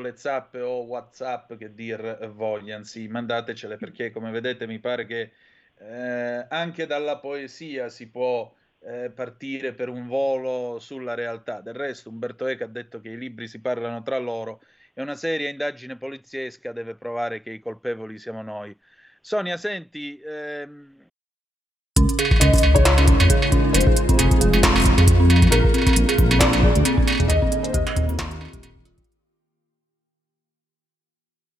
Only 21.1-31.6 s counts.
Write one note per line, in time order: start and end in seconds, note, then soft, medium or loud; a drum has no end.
21.96 22.05 C#2 medium
21.96 23.74 C#3 medium
21.96 22.04 C#4 medium
21.96 kick loud
21.96 closed hi-hat medium
22.09 closed hi-hat soft
22.16 25.52 G#3 medium
22.16 22.23 G#4 medium
22.16 closed hi-hat medium
22.16 struck metal soft
22.22 24.46 D#4 medium
22.22 26.24 F4 medium
22.22 struck metal soft
22.31 kick loud
22.31 struck metal soft
22.36 22.76 D#5 loud
22.36 struck metal soft
22.41 22.50 C#2 medium
22.41 22.52 C#4 medium
22.41 closed hi-hat medium
22.41 struck metal medium
22.53 22.59 C#4 medium
22.53 kick loud
22.53 closed hi-hat soft
22.56 closed hi-hat soft
22.57 closed hi-hat soft
22.57 closed hi-hat medium
22.59 23.15 C#2 medium
22.59 closed hi-hat soft
22.59 struck metal medium
22.74 22.79 G#4 medium
22.74 23.70 C#5 loud
22.74 kick loud
22.74 closed hi-hat soft
22.85 snare loud
22.85 closed hi-hat medium
22.98 23.06 C#4 medium
22.98 closed hi-hat soft
22.98 struck metal medium
23.08 23.15 C#4 medium
23.08 kick loud
23.08 closed hi-hat medium
23.20 23.27 F2 medium
23.20 closed hi-hat soft
23.20 struck metal medium
23.30 23.34 G#4 medium
23.30 kick loud
23.30 closed hi-hat medium
23.42 struck metal medium
23.52 23.63 C#4 medium
23.52 kick loud
23.52 closed hi-hat soft
23.65 23.70 C#4 medium
23.73 23.83 F1 loud
23.73 24.19 C5 medium
23.73 closed hi-hat medium
23.73 struck metal soft
23.81 closed hi-hat soft
23.87 23.90 G#4 medium
23.87 kick loud
23.97 closed hi-hat medium
24.09 24.17 C4 medium
24.09 kick loud
24.09 closed hi-hat soft
24.17 24.28 F1 medium
24.17 24.26 C4 medium
24.17 24.59 G#4 medium
24.17 closed hi-hat medium
24.17 struck metal medium
24.31 kick loud
24.31 closed hi-hat soft
24.41 24.92 F1 medium
24.41 24.45 G#4 medium
24.41 closed hi-hat medium
24.54 closed hi-hat soft
24.54 struck metal soft
24.63 24.74 C4 medium
24.63 kick loud
24.63 snare loud
24.63 closed hi-hat medium
24.75 24.81 C4 medium
24.75 closed hi-hat soft
24.75 struck metal medium
24.78 closed hi-hat soft
24.80 closed hi-hat soft
24.82 closed hi-hat soft
24.84 kick loud
24.84 closed hi-hat soft
24.86 closed hi-hat medium
24.98 25.48 F2 loud
24.98 25.01 G#4 medium
24.98 closed hi-hat soft
24.98 struck metal soft
25.07 kick loud
25.07 closed hi-hat medium
25.20 25.28 C4 medium
25.30 25.37 C4 medium
25.30 closed hi-hat soft
25.30 struck metal soft
25.36 struck metal soft
25.42 kick loud
25.42 closed hi-hat soft
25.42 struck metal soft
25.47 26.43 A#4 medium
25.47 struck metal soft
25.52 25.61 A#1 loud
25.52 27.30 A#2 medium
25.52 25.56 G#4 medium
25.52 closed hi-hat medium
25.52 struck metal medium
25.64 kick loud
25.69 29.08 A#3 medium
25.74 25.85 C4 medium
25.74 closed hi-hat soft
25.74 struck metal soft
25.78 struck metal soft
25.82 struck metal soft
25.86 25.92 C4 medium
25.86 kick loud
25.86 closed hi-hat soft
25.86 struck metal soft
25.89 struck metal soft
25.93 26.05 A#1 medium
25.93 closed hi-hat medium
25.93 struck metal soft
26.09 26.12 G#4 medium
26.09 closed hi-hat soft
26.09 struck metal soft
26.18 26.70 A#1 medium
26.18 kick loud
26.18 closed hi-hat medium
26.31 26.39 C4 medium
26.31 closed hi-hat soft
26.31 struck metal medium
26.39 26.48 C4 medium
26.39 27.32 D5 loud
26.39 kick loud
26.39 snare loud
26.39 closed hi-hat medium
26.53 closed hi-hat soft
26.53 struck metal soft
26.63 26.68 G#4 medium
26.63 kick loud
26.75 26.83 D2 medium
26.75 closed hi-hat soft
26.85 26.97 C4 medium
26.85 closed hi-hat medium
26.85 struck metal soft
26.98 27.04 C4 medium
26.98 kick loud
27.08 closed hi-hat soft
27.08 struck metal medium
27.10 struck metal medium
27.12 struck metal medium
27.15 struck metal soft
27.18 27.24 G#4 medium
27.18 kick loud
27.18 closed hi-hat soft
27.18 struck metal soft
27.22 kick medium
27.25 kick medium
27.27 27.61 D#5 loud
27.27 kick medium
27.30 27.39 D#2 loud
27.30 29.08 D#3 medium
27.30 kick soft
27.30 closed hi-hat medium
27.30 struck metal soft
27.33 kick soft
27.36 kick soft
27.39 kick soft
27.42 27.51 C4 medium
27.42 kick loud
27.52 27.59 C4 medium
27.52 closed hi-hat medium
27.63 27.74 C5 medium
27.63 closed hi-hat soft
27.72 27.83 D#2 medium
27.72 27.79 G4 medium
27.72 28.58 D#5 medium
27.72 kick loud
27.72 closed hi-hat medium
27.87 closed hi-hat soft
27.87 struck metal medium
27.93 28.48 D#2 medium
27.93 28.08 C4 medium
27.93 29.08 F4 medium
27.93 kick loud
27.93 closed hi-hat medium
27.99 kick medium
28.01 kick medium
28.04 kick medium
28.06 28.15 C4 medium
28.06 kick soft
28.06 closed hi-hat soft
28.19 kick loud
28.19 snare loud
28.19 closed hi-hat medium
28.31 28.35 G4 medium
28.31 closed hi-hat soft
28.41 28.48 C4 medium
28.41 struck metal soft
28.45 struck metal soft
28.48 struck metal soft
28.53 29.03 D#1 loud
28.53 28.62 G4 medium
28.53 kick loud
28.53 closed hi-hat medium
28.63 28.71 C4 medium
28.63 closed hi-hat medium
28.63 struck metal medium
28.76 kick loud
28.85 28.93 F4 medium
28.85 closed hi-hat soft
28.85 struck metal soft
28.98 kick loud
28.98 closed hi-hat soft
29.04 closed hi-hat soft
29.12 closed hi-hat soft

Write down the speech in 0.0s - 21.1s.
le zap o whatsapp che dir vogliano, sì, mandatecele perché come vedete mi pare che eh, anche dalla poesia si può eh, partire per un volo sulla realtà. Del resto Umberto Eco ha detto che i libri si parlano tra loro e una seria indagine poliziesca deve provare che i colpevoli siamo noi. Sonia, senti, ehm,